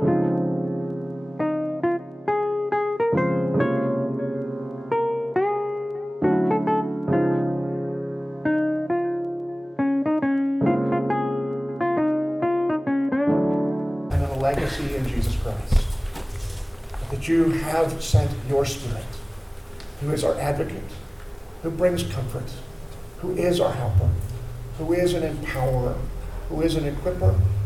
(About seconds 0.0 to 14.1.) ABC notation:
X:1
M:4/4
L:1/16
Q:"Swing 16ths" 1/4=68
K:Bbm
V:1 name="Hollow-body jazz guitar"
F6 E2 F2 A2 A B c2 | d6 B2 A4 ^F =A A2 | F6 E2 F4 D E D2 | F F A3 F E2 F E D =D3 z2 |]
V:2 name="Felt piano" clef=bass
[D,F,A,CE]12- [D,F,A,CE]2 [D,F,A,CF]2 | [C,D,A,B,F]12 [=D,^F,=A,^C=D=E]4 | [D,F,A,Ec]16 | [D,A,B,C=EF]12 [=D,=E,^F,=A,E^c]4 |]